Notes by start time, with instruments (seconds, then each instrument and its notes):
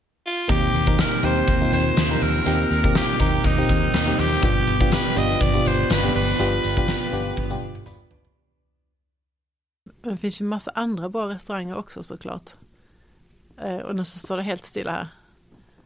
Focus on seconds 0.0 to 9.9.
0.27 alto saxophone F4
0.48 fingered electric bass D#2, fm electric piano A#3 C4 D#4 G4, clean electric guitar A#3 G4, alto saxophone G4, kick, closed hi-hat
0.73 fingered electric bass D#2, clean electric guitar A#3, closed hi-hat
0.86 fm electric piano A#3 C4 D#4 A#4, kick
0.98 clean electric guitar G4, alto saxophone A#4, snare, closed hi-hat
1.23 fingered electric bass D#2, fm electric piano A#3 C4 D#4 G4, clean electric guitar C4, alto saxophone C5, closed hi-hat
1.47 fingered electric bass D#2, clean electric guitar A#3, kick, closed hi-hat
1.61 fm electric piano A#3 C4 D#4 F4
1.72 fingered electric bass D#2, clean electric guitar C4, alto saxophone C5, closed hi-hat
1.97 fingered electric bass D#2, clean electric guitar A#3, snare, closed hi-hat
2.10 fm electric piano A#3 C4 D#4 A#4
2.21 fingered electric bass D#2, clean electric guitar C4, alto saxophone A#4, open hi-hat
2.46 fingered electric bass D#2, fm electric piano A#3 C4 D#4 G4, clean electric guitar A#3 G4, closed hi-hat
2.70 fingered electric bass D#2, clean electric guitar A#3, closed hi-hat
2.84 fm electric piano A#3 C4 D#4 G4, kick
2.95 clean electric guitar G4, alto saxophone G4, snare, closed hi-hat
3.19 fingered electric bass D#2, fm electric piano A#3 C4 D#4 A#4, clean electric guitar C4, alto saxophone G4, kick, closed hi-hat
3.44 fingered electric bass D#2, clean electric guitar A#3, alto saxophone D#4, kick, closed hi-hat
3.58 fm electric piano A#3 C4 D#4 G4
3.69 fingered electric bass D#2, clean electric guitar C4, kick, closed hi-hat
3.93 fingered electric bass D#2, clean electric guitar A#3, snare, closed hi-hat
4.06 fm electric piano A#3 C4 D#4 G4
4.18 fingered electric bass D#2, clean electric guitar C4, alto saxophone G4, open hi-hat
4.42 fingered electric bass G1, clean electric guitar F3 G4, fm electric piano B3 D4 F4 G4, alto saxophone G4, kick, closed hi-hat
4.67 fingered electric bass G1, clean electric guitar B3, closed hi-hat
4.80 fm electric piano B3 D4 F4 G4, kick
4.92 clean electric guitar G4, alto saxophone B4, snare, closed hi-hat, tambourine
5.16 fingered electric bass G1, fm electric piano B3 D4 F4 G4, clean electric guitar D4, alto saxophone D#5, closed hi-hat
5.40 fingered electric bass G1, clean electric guitar B3, alto saxophone D5, kick, closed hi-hat
5.54 fm electric piano B3 D4 F4 G4
5.65 fingered electric bass G1, clean electric guitar D4, alto saxophone C5, closed hi-hat
5.90 fingered electric bass G1, clean electric guitar B3, alto saxophone B4, snare, closed hi-hat, tambourine
6.03 fm electric piano B3 D4 F4 G4
6.14 fingered electric bass G1, clean electric guitar D4, alto saxophone B4, open hi-hat
6.39 fingered electric bass G1, clean electric guitar F3 G4, fm electric piano B3 D4 F4 G4, closed hi-hat
6.63 fingered electric bass G1, clean electric guitar B3, closed hi-hat
6.77 fm electric piano B3 D4 F4 G4, kick
6.88 clean electric guitar G4, snare, closed hi-hat, tambourine
7.12 fingered electric bass G1, fm electric piano B3 D4 F4 G4, clean electric guitar D4, closed hi-hat
7.37 fingered electric bass G1, clean electric guitar B3, kick, high tom
7.50 fm electric piano B3 D4 F4 G4, high tom
7.62 fingered electric bass G1, clean electric guitar D4
7.75 mid tom
7.86 fingered electric bass G1, clean electric guitar B3, fm electric piano F4 D5 B5, mid tom, tambourine
8.10 fingered electric bass G1, fm electric piano D4 B4, clean electric guitar D4, floor tom
8.25 floor tom